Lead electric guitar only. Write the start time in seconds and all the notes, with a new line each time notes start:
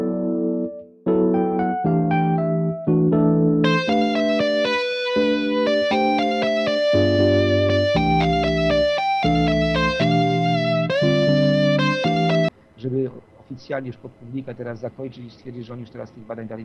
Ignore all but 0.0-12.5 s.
3.64 C5
3.89 F5
4.15 E5
4.40 D5
4.65 B4
5.67 D5
5.91 G5
6.19 F5
6.43 E5
6.67 D5
7.70 D5
7.96 G5
8.20 F5
8.44 E5
8.71 D5
8.98 G5
9.23 F5
9.48 E5
9.75 C5
10.00 F5
10.58 E5
10.90 D5
11.79 C5
12.04 F5
12.30 E5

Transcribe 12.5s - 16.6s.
żeby oficjalnie już pod publikę teraz zakończyć i stwierdzić, że oni już teraz tych badań dalej